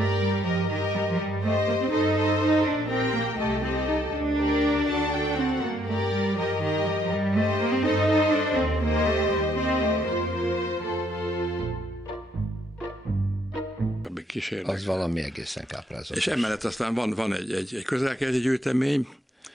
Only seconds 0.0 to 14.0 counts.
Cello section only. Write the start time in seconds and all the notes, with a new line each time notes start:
0.20 G3
0.44 F3
0.69 D#3
0.94 G3
1.08 F3
1.19 G3
1.44 A3
1.68 A#3
1.81 C4
1.92 D#4
2.40 D#4
2.64 D4
2.89 C4
3.14 A#3
3.38 A3
3.63 C4
3.88 D#4
4.13 D4
5.38 C4
5.64 A#3
5.89 A3
6.13 G3
6.38 F3
6.62 D#3
6.86 G3
6.99 F3
7.11 G3
7.36 A3
7.61 A#3
7.74 C4
7.85 D#4
8.33 D4
8.58 C4
8.83 A#3
9.07 A3
9.32 G3
9.57 C4
9.82 A3
10.07 A#3
11.60 A#2
12.35 G#2
13.07 G2
13.79 A2